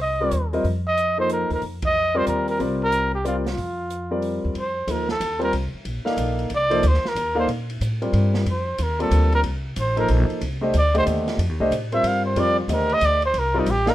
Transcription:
Already playing: upright bass C2
0.02 trumpet D#5
0.20 grand piano G3 C4 F4 A#4 D5
0.31 upright bass D#2, closed hi-hat
0.53 grand piano G3 C4 F4 A#4 D#5, open hi-hat
0.64 upright bass F2, open hi-hat
0.87 trumpet D#5
0.97 closed hi-hat
1.17 grand piano F3 A#3 D#4 A4 C5, trumpet C5
1.29 trumpet A#4, closed hi-hat
1.50 upright bass D#2, trumpet A#4, open hi-hat
1.62 upright bass F2, open hi-hat
1.82 trumpet D#5, kick, ride
2.14 grand piano G3 C4 F4 A#4 D5, trumpet C5
2.27 upright bass D#2, trumpet A#4, closed hi-hat
2.48 trumpet A#4, open hi-hat
2.59 upright bass C2, grand piano G3 C4 F4 A#4 D5, open hi-hat
2.84 trumpet A#4
2.92 closed hi-hat
3.15 trumpet G4
3.24 grand piano G3 C4 F4 A#4 D5, trumpet F4, closed hi-hat
3.46 trumpet F4, snare, open hi-hat
3.58 upright bass F2, open hi-hat
3.90 closed hi-hat
4.11 grand piano G3 C4 F4 A#4 D5
4.22 open hi-hat
4.45 upright bass D#2
4.55 upright bass F2, ride
4.60 trumpet C5
4.87 upright bass D2, grand piano F3 A#3 D#4 A4 C5, trumpet A#4, hi-hat pedal, ride
5.09 trumpet A4, snare
5.20 upright bass D#2, hi-hat pedal, ride
5.39 grand piano G3 C4 F4 A#4 C5, ride
5.43 trumpet A#4
5.53 upright bass C2, ride
5.74 muted upright bass stroke
5.85 upright bass A#1, ride
6.05 grand piano A#3 D#4 A4 D5 F5, snare
6.17 upright bass A#1, hi-hat pedal, ride
6.39 ride
6.50 upright bass C2, ride
6.55 trumpet D5
6.70 grand piano F3 A#3 D#4 A4 C5, ride
6.83 upright bass D2, hi-hat pedal, ride
6.87 trumpet C5
6.94 snare
7.04 muted upright bass stroke, snare
7.08 trumpet A#4
7.15 upright bass D#2, hi-hat pedal, ride
7.35 grand piano A#3 D#4 A4 D5 F5
7.39 trumpet C5
7.47 upright bass A#2, ride
7.70 ride
7.81 upright bass A2, hi-hat pedal, ride
8.02 grand piano G3 C4 F4 A#4 D5, ride
8.13 upright bass G2, ride
8.34 snare
8.46 upright bass F2, ride
8.51 trumpet C5
8.78 upright bass D#2, hi-hat pedal, ride
8.83 trumpet A#4
8.99 grand piano G3 A#3 C4 F4 D5, trumpet A4, ride
9.11 upright bass D2, hi-hat pedal, ride
9.32 trumpet A#4, ride
9.43 upright bass C2, ride
9.76 upright bass A1, hi-hat pedal, ride
9.80 trumpet C5
9.96 grand piano F3 A#3 D#4 A4 C5, trumpet A#4, ride
10.08 upright bass A#1, ride
10.30 muted upright bass stroke, ride
10.41 upright bass C2, ride
10.61 grand piano A3 D4 G4 C5 D#5
10.74 upright bass D2, hi-hat pedal, ride
10.78 trumpet D5
10.94 grand piano D3 A3 G4 C5 D#5, trumpet C5, ride
11.07 upright bass D#2, hi-hat pedal, ride
11.27 snare, ride
11.38 upright bass F2, ride
11.49 upright bass D#2
11.60 upright bass C2, grand piano A3 D4 G4 C5 D#5
11.71 upright bass A2, hi-hat pedal, ride
11.92 grand piano G3 C4 F4 A#4 C5, trumpet E5, ride
12.04 upright bass G2, trumpet F5, ride
12.26 trumpet C5
12.36 upright bass F2, grand piano G3 C4 F4 A#4 D5, trumpet D5, ride
12.60 trumpet F4
12.68 upright bass D#2, grand piano D3 A3 G4 C5 D#5, hi-hat pedal, ride
12.73 trumpet A#4
12.89 ride
12.94 trumpet D#5
13.01 upright bass D2, hi-hat pedal, ride
13.06 trumpet D5
13.22 trumpet C5, ride
13.34 upright bass C2, ride
13.39 trumpet A#4
13.54 grand piano G3 C4 F4 A#4 D5
13.59 trumpet D#4
13.66 upright bass A1, hi-hat pedal, ride
13.71 trumpet G4
13.86 grand piano A#3 D#4 A4 D5 F5, trumpet A#4, snare, ride

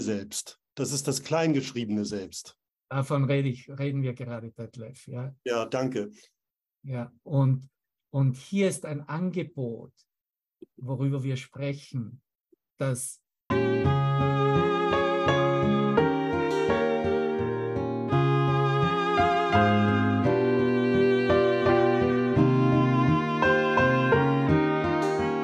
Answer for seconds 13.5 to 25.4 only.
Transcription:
Already playing: steel-string acoustic guitar A#2 D#3 G#3
13.51 steel-string acoustic guitar C#4, viola G4
13.84 steel-string acoustic guitar C#3 G#4, viola G#4
14.20 steel-string acoustic guitar C#4
14.55 steel-string acoustic guitar F3
14.91 steel-string acoustic guitar G#4, grand piano C#5
15.26 steel-string acoustic guitar C#3, grand piano F4 G#4 C#5
15.62 steel-string acoustic guitar G#3
15.97 steel-string acoustic guitar D#3 G4, grand piano C#4 G4 A#4, viola A#4
16.33 steel-string acoustic guitar F4
16.50 steel-string acoustic guitar G4
16.68 steel-string acoustic guitar A#3, grand piano G4 A#4 C#5
17.04 steel-string acoustic guitar G4
17.39 steel-string acoustic guitar A#2
17.76 steel-string acoustic guitar C#4
18.09 steel-string acoustic guitar C#3 F4, viola G#4
18.48 steel-string acoustic guitar C#4
18.82 steel-string acoustic guitar F3
19.17 steel-string acoustic guitar F4, grand piano F5
19.52 steel-string acoustic guitar G#2, grand piano G#4 C5 F5
19.88 steel-string acoustic guitar C4
20.22 steel-string acoustic guitar B2 G3 B3 D4, viola G4
20.27 steel-string acoustic guitar F4
20.59 steel-string acoustic guitar D4
20.94 steel-string acoustic guitar G3
21.29 steel-string acoustic guitar F4, grand piano D5
21.65 steel-string acoustic guitar B2, grand piano F4 G4 D5
22.01 steel-string acoustic guitar B3
22.36 steel-string acoustic guitar C3 D#3 A#3 D#4 G4, viola F4
22.72 steel-string acoustic guitar D#4
23.07 steel-string acoustic guitar D#3
23.42 steel-string acoustic guitar G4, grand piano C5
23.77 steel-string acoustic guitar C3, grand piano C5
24.12 steel-string acoustic guitar C#3, grand piano C#4 G4 A#4
24.48 steel-string acoustic guitar D#3 G4, viola D#4
24.84 steel-string acoustic guitar F4
25.02 steel-string acoustic guitar G4
25.19 steel-string acoustic guitar A#3, viola C#4

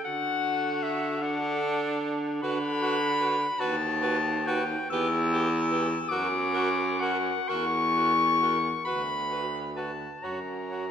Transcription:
Already playing: alto saxophone A4
0.04 baritone saxophone D3, tenor saxophone F#4, clarinet F#5
0.83 clarinet E5
1.22 tenor saxophone D4, alto saxophone A4, clarinet F#5
2.42 baritone saxophone D3, tenor saxophone F#4, alto saxophone B4, clarinet B5
2.81 tenor saxophone F#4, alto saxophone B4
3.20 tenor saxophone F#4, alto saxophone B4
3.59 baritone saxophone D#2, tenor saxophone F#4, alto saxophone B4, clarinet A5
4.02 tenor saxophone F#4, alto saxophone B4
4.46 tenor saxophone F#4, alto saxophone B4, clarinet G5
4.90 baritone saxophone E2, tenor saxophone G4, alto saxophone B4, clarinet E6
5.33 tenor saxophone G4, alto saxophone B4
5.71 tenor saxophone G4, alto saxophone B4
6.09 baritone saxophone F#2, tenor saxophone F#4, alto saxophone A#4, clarinet D6
6.53 tenor saxophone F#4, alto saxophone A#4
7.00 tenor saxophone F#4, alto saxophone A#4, clarinet F#5
7.49 baritone saxophone E2, tenor saxophone F#4, alto saxophone A#4, clarinet C#6
7.97 tenor saxophone F#4, alto saxophone A#4
8.41 tenor saxophone F#4, alto saxophone A#4
8.85 baritone saxophone D2, tenor saxophone F#4, alto saxophone B4, clarinet B5
9.31 tenor saxophone F#4, alto saxophone B4
9.76 tenor saxophone F#4, alto saxophone B4, clarinet A5
10.23 baritone saxophone F#2, tenor saxophone F#4, alto saxophone C#5, clarinet A#5
10.70 tenor saxophone F#4, alto saxophone C#5

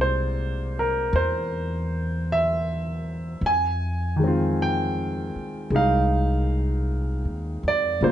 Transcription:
Already playing: upright bass C2, grand piano C3 G#3 A#3 E4 D5
0.01 grand piano C5
0.79 grand piano A#4
1.13 upright bass E2, grand piano C5
2.32 grand piano E5
3.41 upright bass F2
3.46 grand piano G#5
4.16 grand piano D#3 G#3
4.24 grand piano C4 F4
4.62 grand piano G5
5.36 muted upright bass stroke
5.70 upright bass C2, grand piano G#3
5.75 grand piano D#4 F5
7.25 upright bass D#2
7.63 upright bass F2
7.68 grand piano D5
8.01 upright bass A#1, grand piano C#3 G#3 A#3 F4 C5

